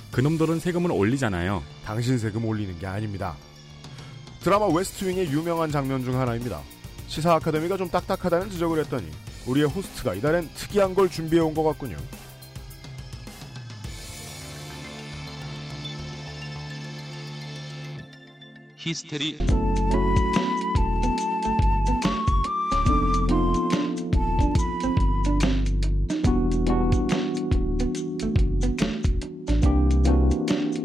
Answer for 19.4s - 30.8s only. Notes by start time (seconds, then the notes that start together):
Already playing: F3 A3 B3 C#4 G#4
19.48 F#1 F#3 A3 B3 C#4 E4 A5, kick, closed hi-hat, maracas
19.52 A4
19.76 closed hi-hat, maracas
19.90 F#3 A3 C#4 E4 B5, closed hi-hat
19.94 F#4
20.16 kick, closed hi-hat, maracas
20.33 B3, finger snap, snare, closed hi-hat, maracas
20.57 closed hi-hat, maracas
20.75 E1 A5, muted clean electric guitar stroke, kick, closed hi-hat
21.03 B3, closed hi-hat, maracas
21.18 closed hi-hat, maracas
21.43 G1 A3, closed hi-hat, maracas
21.59 G1, muted clean electric guitar stroke, kick, closed hi-hat
21.86 B3, closed hi-hat, maracas
22.02 F#1 A3 C#6, finger snap, snare, closed hi-hat, maracas
22.27 F#1, kick, closed hi-hat, maracas
22.44 D6, muted clean electric guitar stroke, closed hi-hat
22.71 D1 C#4, snare, closed hi-hat, maracas
22.85 F1 F3 B3 C4 D4 D#4 A4, kick, closed hi-hat, maracas
23.13 closed hi-hat, maracas
23.28 F3 B3 C4 D#4 C6, closed hi-hat
23.32 F4
23.54 closed hi-hat, maracas
23.70 D4, finger snap, snare, closed hi-hat, maracas
23.97 closed hi-hat, maracas
24.13 D#1 A5, muted clean electric guitar stroke, kick, closed hi-hat
24.39 D4, kick, closed hi-hat, maracas
24.55 B5, kick, closed hi-hat, maracas
24.80 G1 C4, closed hi-hat, maracas
24.97 G1, muted clean electric guitar stroke, kick, closed hi-hat
25.24 D4, closed hi-hat, maracas
25.40 C4, finger snap, snare, closed hi-hat, maracas
25.66 closed hi-hat, maracas
25.83 muted clean electric guitar stroke, closed hi-hat
26.10 D#4, snare, closed hi-hat, maracas
26.23 E1 E3 G3 B3 D4 F#4, kick, closed hi-hat, maracas
26.52 closed hi-hat, maracas
26.66 E3 G3 B3 D4 F#4, closed hi-hat
26.92 kick, closed hi-hat, maracas
27.09 B3, finger snap, snare, closed hi-hat, maracas
27.34 closed hi-hat, maracas
27.51 D1, muted clean electric guitar stroke, kick, closed hi-hat
27.79 B3, closed hi-hat, maracas
27.95 closed hi-hat, maracas
28.19 F#1 A3, closed hi-hat, maracas
28.36 F#1, muted clean electric guitar stroke, kick, closed hi-hat
28.61 B3, closed hi-hat, maracas
28.79 E1 A3, finger snap, snare, closed hi-hat, maracas
29.03 E1, kick, closed hi-hat, maracas
29.22 muted clean electric guitar stroke, closed hi-hat
29.47 A1 D4, snare, closed hi-hat, maracas
29.62 C2 E3 A#3 C4 D4 G4, kick, closed hi-hat, maracas
29.91 closed hi-hat, maracas
30.04 E3 A#3 C4 D4, closed hi-hat, maracas
30.09 F#4
30.31 closed hi-hat, maracas
30.48 D4, finger snap, snare, closed hi-hat, maracas
30.72 closed hi-hat, maracas